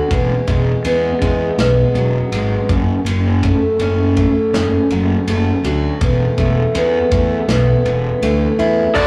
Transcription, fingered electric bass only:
0, 0, Header, 1, 2, 480
1, 0, Start_track
1, 0, Tempo, 738007
1, 69, Time_signature, 4, 2, 24, 8
1, 5898, End_track
2, 0, Start_track
2, 0, Title_t, "Fingered electric bass"
2, 0, Program_c, 0, 33
2, 67, Note_on_c, 0, 28, 89
2, 219, Note_off_c, 0, 28, 0
2, 310, Note_on_c, 0, 28, 83
2, 461, Note_off_c, 0, 28, 0
2, 550, Note_on_c, 0, 40, 72
2, 701, Note_off_c, 0, 40, 0
2, 791, Note_on_c, 0, 40, 78
2, 941, Note_off_c, 0, 40, 0
2, 1028, Note_on_c, 0, 35, 86
2, 1180, Note_off_c, 0, 35, 0
2, 1262, Note_on_c, 0, 28, 75
2, 1415, Note_off_c, 0, 28, 0
2, 1506, Note_on_c, 0, 32, 71
2, 1658, Note_off_c, 0, 32, 0
2, 1751, Note_on_c, 0, 30, 76
2, 1901, Note_off_c, 0, 30, 0
2, 1981, Note_on_c, 0, 30, 92
2, 2286, Note_off_c, 0, 30, 0
2, 2467, Note_on_c, 0, 30, 89
2, 2770, Note_off_c, 0, 30, 0
2, 2947, Note_on_c, 0, 30, 89
2, 3098, Note_off_c, 0, 30, 0
2, 3194, Note_on_c, 0, 30, 83
2, 3343, Note_off_c, 0, 30, 0
2, 3431, Note_on_c, 0, 30, 83
2, 3581, Note_off_c, 0, 30, 0
2, 3665, Note_on_c, 0, 38, 79
2, 3817, Note_off_c, 0, 38, 0
2, 3909, Note_on_c, 0, 28, 80
2, 4059, Note_off_c, 0, 28, 0
2, 4152, Note_on_c, 0, 28, 78
2, 4301, Note_off_c, 0, 28, 0
2, 4387, Note_on_c, 0, 40, 83
2, 4538, Note_off_c, 0, 40, 0
2, 4627, Note_on_c, 0, 40, 73
2, 4778, Note_off_c, 0, 40, 0
2, 4865, Note_on_c, 0, 35, 79
2, 5017, Note_off_c, 0, 35, 0
2, 5105, Note_on_c, 0, 28, 84
2, 5256, Note_off_c, 0, 28, 0
2, 5345, Note_on_c, 0, 38, 74
2, 5496, Note_off_c, 0, 38, 0
2, 5586, Note_on_c, 0, 40, 79
2, 5737, Note_off_c, 0, 40, 0
2, 5826, Note_on_c, 0, 38, 80
2, 5898, Note_off_c, 0, 38, 0
2, 5898, End_track
0, 0, End_of_file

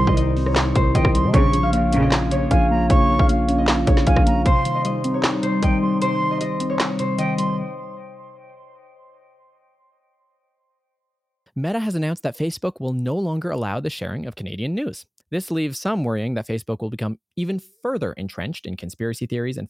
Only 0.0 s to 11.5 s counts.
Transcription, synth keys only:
0, 0, Header, 1, 2, 480
1, 0, Start_track
1, 0, Tempo, 389610
1, 1651, Time_signature, 4, 2, 24, 8
1, 14119, End_track
2, 0, Start_track
2, 0, Title_t, "Synth keys"
2, 0, Program_c, 0, 88
2, 0, Control_c, 0, 64, 127
2, 0, Note_on_c, 0, 48, 90
2, 0, Note_on_c, 0, 51, 86
2, 0, Note_on_c, 0, 55, 81
2, 0, Note_on_c, 0, 60, 90
2, 199, Note_off_c, 0, 55, 0
2, 214, Note_on_c, 0, 55, 85
2, 456, Note_off_c, 0, 60, 0
2, 456, Note_on_c, 0, 60, 94
2, 914, Note_off_c, 0, 48, 0
2, 929, Note_on_c, 0, 48, 78
2, 1149, Note_off_c, 0, 51, 0
2, 1164, Note_on_c, 0, 51, 90
2, 1397, Note_off_c, 0, 55, 0
2, 1412, Note_on_c, 0, 55, 93
2, 1647, Note_off_c, 0, 51, 0
2, 1650, Note_off_c, 0, 48, 0
2, 1651, Note_off_c, 0, 55, 0
2, 1653, Note_off_c, 0, 60, 0
2, 1654, Note_on_c, 0, 49, 89
2, 1665, Control_c, 0, 64, 0
2, 1889, Note_on_c, 0, 53, 77
2, 1901, Control_c, 0, 64, 127
2, 2123, Note_on_c, 0, 58, 84
2, 2369, Note_on_c, 0, 61, 95
2, 2834, Note_off_c, 0, 49, 0
2, 2849, Note_on_c, 0, 49, 74
2, 3074, Note_off_c, 0, 53, 0
2, 3089, Note_on_c, 0, 53, 96
2, 3315, Note_off_c, 0, 58, 0
2, 3330, Note_on_c, 0, 58, 83
2, 3552, Note_off_c, 0, 49, 0
2, 3567, Note_on_c, 0, 49, 94
2, 3570, Note_off_c, 0, 61, 0
2, 3800, Note_off_c, 0, 53, 0
2, 3815, Note_on_c, 0, 53, 75
2, 4034, Note_off_c, 0, 58, 0
2, 4049, Note_on_c, 0, 58, 79
2, 4287, Note_on_c, 0, 61, 98
2, 4749, Note_off_c, 0, 49, 0
2, 4763, Note_on_c, 0, 49, 80
2, 4986, Note_off_c, 0, 53, 0
2, 5001, Note_on_c, 0, 53, 97
2, 5237, Note_off_c, 0, 58, 0
2, 5252, Note_on_c, 0, 58, 79
2, 5486, Note_off_c, 0, 53, 0
2, 5487, Note_off_c, 0, 49, 0
2, 5489, Note_off_c, 0, 61, 0
2, 5491, Note_off_c, 0, 58, 0
2, 5495, Note_on_c, 0, 48, 88
2, 5509, Control_c, 0, 64, 0
2, 5711, Control_c, 0, 64, 127
2, 5734, Note_on_c, 0, 51, 75
2, 5966, Note_on_c, 0, 55, 78
2, 6214, Note_on_c, 0, 60, 100
2, 6666, Note_off_c, 0, 48, 0
2, 6681, Note_on_c, 0, 48, 71
2, 6918, Note_off_c, 0, 51, 0
2, 6933, Note_on_c, 0, 51, 95
2, 7157, Note_off_c, 0, 55, 0
2, 7172, Note_on_c, 0, 55, 71
2, 7404, Note_off_c, 0, 48, 0
2, 7412, Note_off_c, 0, 60, 0
2, 7419, Note_on_c, 0, 48, 79
2, 7637, Note_off_c, 0, 51, 0
2, 7652, Note_on_c, 0, 51, 77
2, 7878, Note_off_c, 0, 55, 0
2, 7893, Note_on_c, 0, 55, 80
2, 8132, Note_on_c, 0, 60, 97
2, 8599, Note_off_c, 0, 48, 0
2, 8614, Note_on_c, 0, 48, 73
2, 8837, Note_off_c, 0, 51, 0
2, 8852, Note_on_c, 0, 51, 89
2, 9074, Note_off_c, 0, 55, 0
2, 9089, Note_on_c, 0, 55, 78
2, 9330, Note_off_c, 0, 55, 0
2, 9331, Note_off_c, 0, 51, 0
2, 9331, Note_off_c, 0, 60, 0
2, 9333, Note_off_c, 0, 48, 0
2, 9346, Control_c, 0, 64, 0
2, 14119, End_track
0, 0, End_of_file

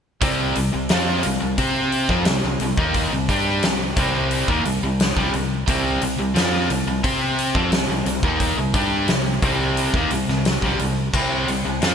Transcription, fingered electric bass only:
0, 0, Header, 1, 2, 480
1, 0, Start_track
1, 0, Key_signature, -3, "minor"
1, 0, Tempo, 681818
1, 163, Time_signature, 4, 2, 24, 8
1, 8411, End_track
2, 0, Start_track
2, 0, Title_t, "Fingered electric bass"
2, 0, Program_c, 0, 33
2, 153, Note_on_c, 0, 36, 102
2, 381, Note_off_c, 0, 36, 0
2, 399, Note_on_c, 0, 36, 74
2, 513, Note_off_c, 0, 36, 0
2, 524, Note_on_c, 0, 36, 78
2, 635, Note_off_c, 0, 36, 0
2, 641, Note_on_c, 0, 41, 88
2, 865, Note_off_c, 0, 41, 0
2, 885, Note_on_c, 0, 36, 85
2, 996, Note_off_c, 0, 36, 0
2, 1002, Note_on_c, 0, 36, 73
2, 1105, Note_off_c, 0, 36, 0
2, 1109, Note_on_c, 0, 48, 89
2, 1450, Note_off_c, 0, 48, 0
2, 1468, Note_on_c, 0, 41, 105
2, 1587, Note_off_c, 0, 41, 0
2, 1592, Note_on_c, 0, 36, 75
2, 1709, Note_off_c, 0, 36, 0
2, 1718, Note_on_c, 0, 36, 86
2, 1830, Note_off_c, 0, 36, 0
2, 1834, Note_on_c, 0, 36, 69
2, 1950, Note_off_c, 0, 36, 0
2, 1954, Note_on_c, 0, 39, 91
2, 2181, Note_off_c, 0, 39, 0
2, 2191, Note_on_c, 0, 36, 78
2, 2308, Note_off_c, 0, 36, 0
2, 2316, Note_on_c, 0, 43, 96
2, 2543, Note_off_c, 0, 43, 0
2, 2556, Note_on_c, 0, 36, 77
2, 2782, Note_off_c, 0, 36, 0
2, 2793, Note_on_c, 0, 36, 98
2, 3133, Note_off_c, 0, 36, 0
2, 3151, Note_on_c, 0, 39, 86
2, 3268, Note_off_c, 0, 39, 0
2, 3275, Note_on_c, 0, 36, 90
2, 3390, Note_off_c, 0, 36, 0
2, 3398, Note_on_c, 0, 36, 87
2, 3624, Note_off_c, 0, 36, 0
2, 3633, Note_on_c, 0, 36, 94
2, 3749, Note_off_c, 0, 36, 0
2, 3760, Note_on_c, 0, 36, 72
2, 3985, Note_off_c, 0, 36, 0
2, 3996, Note_on_c, 0, 36, 100
2, 4222, Note_off_c, 0, 36, 0
2, 4237, Note_on_c, 0, 36, 77
2, 4352, Note_off_c, 0, 36, 0
2, 4357, Note_on_c, 0, 36, 73
2, 4472, Note_off_c, 0, 36, 0
2, 4475, Note_on_c, 0, 41, 95
2, 4702, Note_off_c, 0, 41, 0
2, 4718, Note_on_c, 0, 36, 83
2, 4830, Note_off_c, 0, 36, 0
2, 4834, Note_on_c, 0, 36, 82
2, 4950, Note_off_c, 0, 36, 0
2, 4956, Note_on_c, 0, 48, 95
2, 5295, Note_off_c, 0, 48, 0
2, 5312, Note_on_c, 0, 41, 101
2, 5427, Note_off_c, 0, 41, 0
2, 5431, Note_on_c, 0, 36, 87
2, 5548, Note_off_c, 0, 36, 0
2, 5553, Note_on_c, 0, 36, 78
2, 5668, Note_off_c, 0, 36, 0
2, 5672, Note_on_c, 0, 36, 75
2, 5789, Note_off_c, 0, 36, 0
2, 5794, Note_on_c, 0, 39, 97
2, 6022, Note_off_c, 0, 39, 0
2, 6038, Note_on_c, 0, 36, 72
2, 6147, Note_off_c, 0, 36, 0
2, 6151, Note_on_c, 0, 43, 92
2, 6381, Note_off_c, 0, 43, 0
2, 6395, Note_on_c, 0, 36, 77
2, 6623, Note_off_c, 0, 36, 0
2, 6633, Note_on_c, 0, 36, 96
2, 6974, Note_off_c, 0, 36, 0
2, 6994, Note_on_c, 0, 39, 83
2, 7111, Note_off_c, 0, 39, 0
2, 7118, Note_on_c, 0, 36, 84
2, 7233, Note_off_c, 0, 36, 0
2, 7238, Note_on_c, 0, 36, 85
2, 7465, Note_off_c, 0, 36, 0
2, 7474, Note_on_c, 0, 36, 96
2, 7591, Note_off_c, 0, 36, 0
2, 7604, Note_on_c, 0, 36, 76
2, 7828, Note_off_c, 0, 36, 0
2, 7841, Note_on_c, 0, 36, 101
2, 8067, Note_off_c, 0, 36, 0
2, 8089, Note_on_c, 0, 36, 69
2, 8200, Note_off_c, 0, 36, 0
2, 8207, Note_on_c, 0, 36, 72
2, 8319, Note_off_c, 0, 36, 0
2, 8323, Note_on_c, 0, 41, 91
2, 8411, Note_off_c, 0, 41, 0
2, 8411, End_track
0, 0, End_of_file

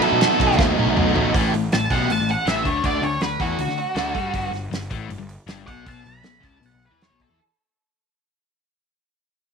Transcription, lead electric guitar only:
0, 0, Header, 1, 2, 480
1, 0, Start_track
1, 0, Tempo, 378072
1, 1690, Time_signature, 4, 2, 24, 8
1, 12108, End_track
2, 0, Start_track
2, 0, Title_t, "Lead electric guitar"
2, 0, Program_c, 0, 29
2, 40, Note_on_c, 0, 69, 81
2, 745, Note_off_c, 0, 69, 0
2, 2198, Note_on_c, 0, 81, 85
2, 2414, Note_off_c, 0, 81, 0
2, 2435, Note_on_c, 0, 78, 86
2, 2687, Note_off_c, 0, 78, 0
2, 2687, Note_on_c, 0, 81, 81
2, 2928, Note_off_c, 0, 81, 0
2, 2928, Note_on_c, 0, 78, 73
2, 3138, Note_off_c, 0, 78, 0
2, 3148, Note_on_c, 0, 76, 74
2, 3383, Note_off_c, 0, 76, 0
2, 3383, Note_on_c, 0, 73, 69
2, 3625, Note_off_c, 0, 73, 0
2, 3625, Note_on_c, 0, 74, 72
2, 3845, Note_off_c, 0, 74, 0
2, 3866, Note_on_c, 0, 73, 77
2, 4084, Note_on_c, 0, 71, 78
2, 4086, Note_off_c, 0, 73, 0
2, 4314, Note_off_c, 0, 71, 0
2, 4324, Note_on_c, 0, 66, 87
2, 5718, Note_off_c, 0, 66, 0
2, 7203, Note_on_c, 0, 78, 80
2, 7436, Note_off_c, 0, 78, 0
2, 7471, Note_on_c, 0, 81, 83
2, 7691, Note_off_c, 0, 81, 0
2, 7709, Note_on_c, 0, 83, 72
2, 8164, Note_off_c, 0, 83, 0
2, 8184, Note_on_c, 0, 81, 74
2, 8451, Note_off_c, 0, 81, 0
2, 8451, Note_on_c, 0, 78, 72
2, 8663, Note_off_c, 0, 78, 0
2, 8710, Note_on_c, 0, 71, 60
2, 8921, Note_off_c, 0, 71, 0
2, 8921, Note_on_c, 0, 73, 76
2, 9139, Note_off_c, 0, 73, 0
2, 9170, Note_on_c, 0, 69, 70
2, 9384, Note_off_c, 0, 69, 0
2, 12108, End_track
0, 0, End_of_file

